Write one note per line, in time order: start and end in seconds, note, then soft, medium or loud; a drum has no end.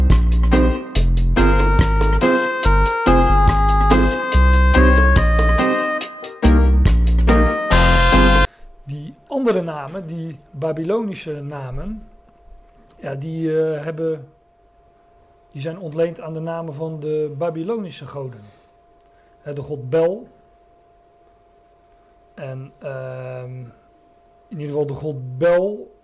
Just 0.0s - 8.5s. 0.10 0.70 A#1 loud
0.10 kick loud
0.10 cross-stick medium
0.10 closed hi-hat medium
0.32 closed hi-hat soft
0.52 0.73 C4 medium
0.52 0.65 C4 medium
0.52 0.73 D#4 medium
0.52 0.65 D#4 medium
0.52 0.73 G4 medium
0.52 0.65 G4 medium
0.52 0.73 C5 medium
0.52 0.66 C5 medium
0.52 closed hi-hat medium
0.52 high bongo medium
0.52 low bongo medium
0.75 muted clean electric guitar stroke soft
0.95 1.33 F1 loud
0.95 closed hi-hat medium
1.17 closed hi-hat soft
1.36 1.76 G1 medium
1.36 1.57 C4 medium
1.36 1.49 C4 medium
1.36 1.57 F4 medium
1.36 1.50 F4 medium
1.36 1.58 G#4 medium
1.36 1.50 G#4 medium
1.36 2.17 A#4 medium
1.36 1.58 C5 medium
1.36 1.50 C5 medium
1.36 closed hi-hat medium
1.59 closed hi-hat soft
1.59 high bongo medium
1.79 2.18 G#1 medium
1.79 kick loud
1.79 cross-stick loud
1.79 closed hi-hat medium
2.01 closed hi-hat medium
2.01 high bongo medium
2.21 2.42 C4 medium
2.21 2.34 C4 medium
2.21 2.42 F4 medium
2.21 2.35 F4 medium
2.21 2.43 G#4 medium
2.21 2.34 G#4 medium
2.21 2.65 C5 medium
2.21 2.43 C5 medium
2.21 2.35 C5 medium
2.21 closed hi-hat medium
2.21 low bongo medium
2.63 2.84 G1 loud
2.63 3.07 A#4 loud
2.63 closed hi-hat medium
2.86 2.94 G#4 soft
2.86 2.94 C5 soft
2.86 closed hi-hat soft
3.06 3.26 F1 medium
3.06 3.27 C4 medium
3.06 3.19 C4 medium
3.06 3.27 F4 medium
3.06 3.19 F4 loud
3.06 3.93 G#4 loud
3.06 3.19 G#4 loud
3.06 3.27 G#4 medium
3.06 3.27 C5 medium
3.06 3.19 C5 loud
3.06 closed hi-hat medium
3.06 high bongo soft
3.29 3.47 G1 medium
3.29 muted clean electric guitar stroke soft
3.48 4.08 G#1 medium
3.48 kick medium
3.48 cross-stick medium
3.48 closed hi-hat medium
3.69 closed hi-hat medium
3.90 4.11 C4 medium
3.90 4.03 C4 medium
3.90 4.11 F4 medium
3.90 4.03 F4 medium
3.90 4.12 G#4 medium
3.90 4.04 G#4 medium
3.90 4.12 C5 medium
3.90 4.78 C5 loud
3.90 4.04 C5 medium
3.90 cross-stick medium
3.90 closed hi-hat medium
3.90 high bongo medium
3.90 low bongo medium
4.11 muted clean electric guitar stroke soft
4.11 closed hi-hat soft
4.32 4.72 C2 loud
4.32 closed hi-hat medium
4.53 closed hi-hat soft
4.74 5.14 C2 medium
4.74 4.95 C4 medium
4.74 4.88 C4 medium
4.74 4.95 D#4 medium
4.74 4.88 D#4 medium
4.74 4.95 G4 medium
4.74 4.88 G4 medium
4.74 4.96 C5 loud
4.74 4.88 C5 medium
4.74 5.19 C#5 loud
4.74 closed hi-hat medium
4.98 high bongo medium
5.16 5.55 A#1 medium
5.16 5.98 D#5 loud
5.16 kick loud
5.16 cross-stick loud
5.16 closed hi-hat medium
5.39 closed hi-hat soft
5.39 high bongo medium
5.58 5.79 C4 medium
5.58 5.72 C4 medium
5.58 5.80 D#4 medium
5.58 5.72 D#4 medium
5.58 5.80 G4 medium
5.58 5.72 G4 medium
5.58 5.80 C5 medium
5.58 5.72 C5 medium
5.58 closed hi-hat medium
5.58 low bongo soft
6.01 closed hi-hat medium
6.22 6.31 G4 soft
6.22 6.31 A#4 soft
6.22 closed hi-hat soft
6.42 6.83 C2 medium
6.42 6.64 A#3 medium
6.42 6.56 A#3 medium
6.42 6.64 D#4 medium
6.42 6.56 D#4 medium
6.42 6.64 G4 medium
6.42 6.57 G4 medium
6.42 6.64 A#4 medium
6.42 6.57 A#4 medium
6.42 closed hi-hat medium
6.42 high bongo soft
6.66 muted clean electric guitar stroke soft
6.85 7.46 A#1 loud
6.85 kick loud
6.85 cross-stick medium
6.85 closed hi-hat medium
7.07 closed hi-hat soft
7.27 7.49 A#3 medium
7.27 7.41 A#3 medium
7.27 7.49 D#4 medium
7.27 7.41 D#4 medium
7.27 7.49 G4 medium
7.27 7.41 G4 medium
7.27 7.49 A#4 medium
7.27 7.41 A#4 medium
7.27 7.72 D#5 medium
7.27 closed hi-hat medium
7.27 high bongo medium
7.27 low bongo medium
7.51 muted clean electric guitar stroke soft
7.70 8.09 F1 loud
7.70 7.96 F2 loud
7.70 8.45 F4 loud
7.70 8.45 C5 loud
7.70 crash loud
7.92 closed hi-hat medium
8.12 8.45 G1 loud
8.12 8.38 G2 medium
8.12 8.33 C4 medium
8.12 8.26 C4 medium
8.12 8.33 F4 medium
8.12 8.26 F4 medium
8.12 8.33 G#4 medium
8.12 8.26 G#4 medium
8.12 8.34 C5 loud
8.12 8.26 C5 medium
8.12 closed hi-hat medium
8.12 high bongo soft
8.34 closed hi-hat soft
8.34 high bongo medium